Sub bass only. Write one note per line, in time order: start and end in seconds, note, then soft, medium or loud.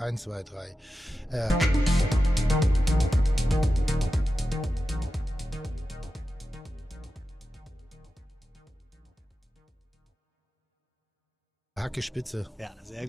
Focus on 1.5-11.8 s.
1.87 2.02 F1 medium
2.37 2.53 D#1 loud
2.87 3.03 A#1 medium
3.38 3.53 D#1 medium
3.88 4.04 D#1 medium
4.39 4.54 D#1 loud
4.89 5.05 A#1 medium
5.39 5.55 D#1 medium
5.90 6.05 D#1 medium
6.40 6.56 D#1 medium
6.91 7.06 A#1 medium
7.41 7.57 D#1 medium
7.91 8.07 D#1 medium
8.42 8.58 D#1 loud
8.92 9.08 A#1 medium
9.43 9.58 D#1 medium
9.93 10.09 D#1 medium